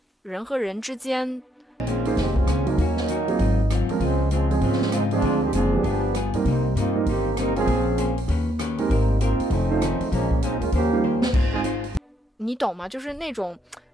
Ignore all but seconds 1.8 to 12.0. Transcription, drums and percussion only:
1.87 closed hi-hat medium
2.05 open hi-hat soft
2.17 kick soft
2.17 snare soft
2.17 open hi-hat soft
2.36 kick medium
2.47 cross-stick medium
2.47 closed hi-hat medium
2.67 open hi-hat soft
2.78 kick soft
2.78 open hi-hat soft
2.97 snare soft
3.08 closed hi-hat medium
3.28 open hi-hat soft
3.39 kick soft
3.39 open hi-hat soft
3.70 cross-stick medium
3.70 closed hi-hat medium
3.89 open hi-hat soft
4.00 kick soft
4.00 open hi-hat soft
4.31 closed hi-hat medium
4.51 open hi-hat soft
4.61 kick soft
4.61 open hi-hat soft
4.72 snare soft
4.82 snare soft
4.92 cross-stick medium
4.92 closed hi-hat medium
5.11 open hi-hat soft
5.22 kick soft
5.22 open hi-hat soft
5.53 closed hi-hat medium
5.84 kick soft
5.84 open hi-hat soft
6.14 cross-stick medium
6.14 closed hi-hat medium
6.33 open hi-hat soft
6.45 kick soft
6.45 open hi-hat soft
6.77 closed hi-hat medium
7.06 kick soft
7.06 open hi-hat soft
7.37 cross-stick medium
7.37 closed hi-hat medium
7.56 open hi-hat soft
7.67 kick soft
7.67 open hi-hat soft
7.98 closed hi-hat medium
8.18 open hi-hat soft
8.28 kick soft
8.28 open hi-hat medium
8.59 cross-stick medium
8.59 closed hi-hat medium
8.78 open hi-hat soft
8.90 kick soft
8.90 open hi-hat medium
9.21 closed hi-hat medium
9.40 open hi-hat soft
9.50 kick soft
9.50 open hi-hat soft
9.82 cross-stick medium
9.82 closed hi-hat medium
10.01 open hi-hat soft
10.12 kick soft
10.12 open hi-hat medium
10.31 kick soft
10.42 closed hi-hat medium
10.61 open hi-hat soft
10.72 kick soft
10.72 open hi-hat soft
11.22 snare medium
11.34 kick medium
11.34 crash medium
11.64 closed hi-hat medium
11.84 open hi-hat soft

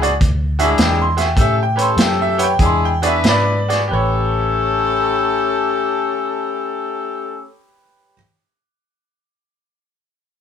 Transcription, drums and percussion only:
0.03 closed hi-hat medium
0.21 kick loud
0.21 closed hi-hat medium
0.59 closed hi-hat medium
0.78 snare loud
0.78 closed hi-hat medium
1.17 snare soft
1.17 closed hi-hat medium
1.37 kick loud
1.37 closed hi-hat medium
1.78 closed hi-hat medium
1.97 snare loud
1.97 closed hi-hat medium
2.39 closed hi-hat medium
2.59 kick loud
2.59 closed hi-hat medium
3.03 closed hi-hat medium
3.24 snare loud
3.24 closed hi-hat medium
3.70 snare soft
3.70 closed hi-hat medium

